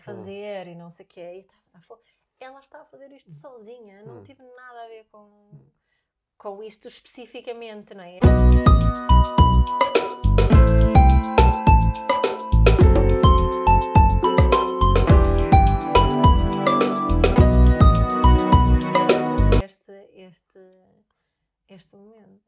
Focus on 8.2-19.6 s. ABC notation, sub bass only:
X:1
M:4/4
L:1/16
Q:1/4=105
K:Bphr
V:1 name="Sub bass" clef=bass
B,,,3 A,,,2 z B,,, z B,,,2 z4 G,,,2 | A,,,3 C,,2 z B,,, z A,,,2 z4 A,,,2 | F,,,3 E,,,2 z F,,, z F,,,2 z4 F,,,2 | E,,,3 G,,,2 z F,,, z E,,,2 z4 E,,,2 |
B,,,3 A,,,2 z B,,, z B,,,2 z4 G,,,2 |]